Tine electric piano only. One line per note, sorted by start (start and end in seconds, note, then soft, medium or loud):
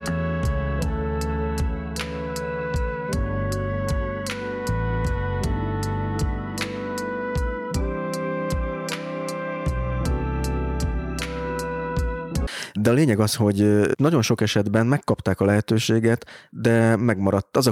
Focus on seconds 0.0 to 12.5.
0.00 0.76 E3 medium
0.00 0.77 A3 medium
0.00 0.78 C#4 medium
0.00 0.80 E4 medium
0.00 0.81 F#4 medium
0.78 3.07 E3 medium
0.78 3.08 A3 medium
0.83 3.11 D3 medium
0.83 3.09 C#4 medium
0.88 3.12 A4 medium
3.08 5.37 G3 medium
3.08 5.39 A3 medium
3.13 5.40 B3 medium
3.13 5.41 D4 medium
3.18 3.22 E4 medium
3.25 5.46 F#4 medium
5.40 7.69 G3 medium
5.40 7.70 A3 medium
5.45 7.71 B3 medium
5.45 7.72 D4 medium
5.50 5.53 D#4 medium
5.57 7.77 E4 medium
7.70 9.99 E3 medium
7.70 10.01 G3 medium
7.75 10.02 C4 medium
7.75 10.03 D4 medium
7.81 10.04 G4 medium
10.00 12.29 E3 medium
10.00 12.31 B3 medium
10.05 12.32 C4 medium
10.05 12.33 D4 medium
10.10 12.34 F#4 medium
12.31 12.47 E3 medium
12.31 12.47 A3 medium
12.36 12.47 B3 medium
12.36 12.47 C#4 medium
12.41 12.47 G#4 medium